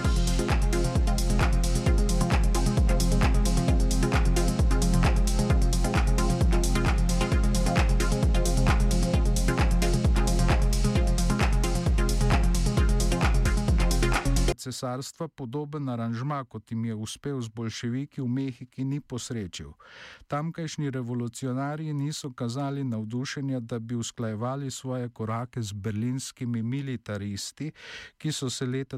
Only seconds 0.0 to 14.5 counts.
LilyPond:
<<
  \new Staff \with { instrumentName = "Synth stab" } { \time 4/4 \key f \minor \tempo 4 = 132 <aes c' f'>16 r8 <aes c' f'>16 r8 <aes c' f'>16 r8 <aes c' f'>16 r8 <aes c' f'>16 r8. | <aes c' f'>16 r8 <aes c' f'>16 r8 <aes c' f'>16 r8 <aes c' f'>16 r8 <aes c' f'>16 r8. | <aes c' f'>16 r8 <aes c' f'>16 r8 <aes c' f'>16 r8 <aes c' f'>16 r8 <aes c' f'>16 r8. | <aes c' f'>16 r8 <aes c' f'>16 r8 <aes c' f'>16 r8 <aes c' f'>16 r16 <aes c' f'>16 r8. <aes c' f'>16 |
<aes c' f'>16 r8 <aes c' f'>16 r8 <aes c' f'>16 r8 <aes c' f'>16 r8 <aes c' f'>16 r8. | <aes c' f'>16 r8 <aes c' f'>16 r8 <aes c' f'>16 r8 <aes c' f'>16 r8 <aes c' f'>16 r8. | <aes c' f'>16 r8 <aes c' f'>16 r8 <aes c' f'>16 r8 <aes c' f'>16 r8 <aes c' f'>16 r8. | <aes c' f'>16 r8 <aes c' f'>16 r8 <aes c' f'>16 r8 <aes c' f'>16 r16 <aes c' f'>16 r8. <aes c' f'>16 | }
  \new Staff \with { instrumentName = "Ambient pad" } { \clef bass \time 4/4 \key f \minor <f c'>1~ | <f c'>1~ | <f c'>1~ | <f c'>1~ |
<f c'>1~ | <f c'>1~ | <f c'>1~ | <f c'>1 | }
  \new Staff \with { instrumentName = "Synth arpeggio sound" } { \clef bass \time 4/4 \key f \minor f16 f16 f16 aes16 r16 aes16 f16 f16 f16 aes16 r16 aes16 f16 f16 f16 aes16 | r16 aes16 f16 f16 r16 aes16 r16 aes16 f16 f16 f16 aes16 r16 aes16 f16 f16 | f16 aes16 r16 aes16 f16 f16 f16 aes16 r16 aes16 f16 f16 f16 aes16 r16 aes16 | f16 f16 f16 aes16 r16 aes16 f16 f16 f16 aes16 r16 aes16 f16 f16 f16 aes16 |
r16 aes16 f16 f16 f16 aes16 r16 aes16 f16 f16 f16 aes16 r16 aes16 f16 f16 | f16 aes16 r16 aes16 f16 f16 f16 aes16 r16 aes16 f16 f16 f16 aes16 r16 aes16 | f16 f16 f16 aes16 r16 aes16 f16 f16 f16 aes16 r16 aes16 f16 f16 f16 aes16 | r16 aes16 f16 f16 f16 aes16 r16 aes16 f16 f16 c'16 f'16 r16 des'16 f16 r16 | }
  \new Staff \with { instrumentName = "Sub bass" } { \clef bass \time 4/4 \key f \minor r16 f,,16 f,,16 r8 f,,16 f,,16 r8 f,,16 f,,16 f,,16 r16 f,,16 f,,16 r16 | r16 f,,16 f,,16 r8 f,,16 f,,16 r8 f,,16 f,,16 f,,16 r16 f,,16 f,,16 r16 | r16 f,,16 f,,16 r8 f,,16 f,,16 r8 f,,16 f,,16 f,,16 r16 f,,16 f,,16 r16 | r16 f,,16 f,,16 r8 f,,16 f,,16 r8 f,,16 f,,16 f,,16 r16 f,,16 f,,16 r16 |
r16 f,,16 f,,16 r8 f,,16 f,,16 r8 f,,16 f,,16 f,,16 r16 f,,16 f,,16 r16 | r16 f,,16 f,,16 r8 f,,16 f,,16 r8 f,,16 f,,16 f,,16 r16 f,,16 f,,16 r16 | r16 f,,16 f,,16 r8 f,,16 f,,16 r8 f,,16 f,,16 f,,16 r16 f,,16 f,,16 r16 | r16 f,,16 f,,16 r8 f,,16 f,,16 r8 f,,16 f,,16 f,,16 r16 f,,16 f,,16 r16 | }
  \new DrumStaff \with { instrumentName = "Drums" } \drummode { \time 4/4 <cymc hh bd>16 <hh toml>16 <hho cymr>16 <hh toml>16 <hc hh bd>16 <hh toml>16 <hho cymr>16 <hh toml>16 <hh bd>16 <hh toml>16 <hho cymr>16 <hh toml>16 <hc hh bd>16 <hh toml>16 <hho cymr>16 <hh toml>16 | <hh bd>16 <hh toml>16 <hho cymr>16 <hh toml>16 <hc hh bd>16 <hh toml>16 <hho cymr>16 <hh toml>16 <hh bd>16 <hc hh toml>16 <hho cymr>16 <hh toml>16 <hc hh bd>16 <hh toml>16 <hho cymr>16 <hh toml>16 | <hh bd>16 <hh toml>16 <hho cymr>16 <hh toml>16 <hc hh bd>16 <hh toml>16 <hho cymr>16 <hh toml>16 <hh bd>16 <hh toml>16 <hho cymr>16 <hh toml>16 <hc hh bd>16 <hh toml>16 <hho cymr>16 <hh toml>16 | <hh bd>16 <hh toml>16 <hho cymr>16 <hh toml>16 <hc hh bd>16 <hh toml>16 <hho cymr>16 <hh toml>16 <hh bd>16 <hc hh toml>16 <hho cymr>16 <hh toml>16 <hc hh bd>16 <hh toml>16 <hho cymr>16 <hh toml>16 |
<hh bd>16 <hh toml>16 <hho cymr>16 <hh toml>16 <hc hh bd>16 <hh toml>16 <hho cymr>16 <hh toml>16 <hh bd>16 <hh toml>16 <hho cymr>16 <hh toml>16 <hc hh bd>16 <hh toml>16 <hho cymr>16 <hh toml>16 | <hh bd>16 <hh toml>16 <hho cymr>16 <hh toml>16 <hc hh bd>16 <hh toml>16 <hho cymr>16 <hh toml>16 <hh bd>16 <hc hh toml>16 <hho cymr>16 <hh toml>16 <hc hh bd>16 <hh toml>16 <hho cymr>16 <hh toml>16 | <hh bd>16 <hh toml>16 <hho cymr>16 <hh toml>16 <hc hh bd>16 <hh toml>16 <hho cymr>16 <hh toml>16 <hh bd>16 <hh toml>16 <hho cymr>16 <hh toml>16 <hc hh bd>16 <hh toml>16 <hho cymr>16 <hh toml>16 | <hh bd>16 <hh toml>16 <hho cymr>16 <hh toml>16 <hc hh bd>16 <hh toml>16 <hho bd cymr>16 <hh toml>16 <hh bd>16 <hc hh toml>16 <hho cymr>16 <hh toml>16 <hc hh>16 <hh toml>16 <hho cymr>16 <hh toml>16 | }
>>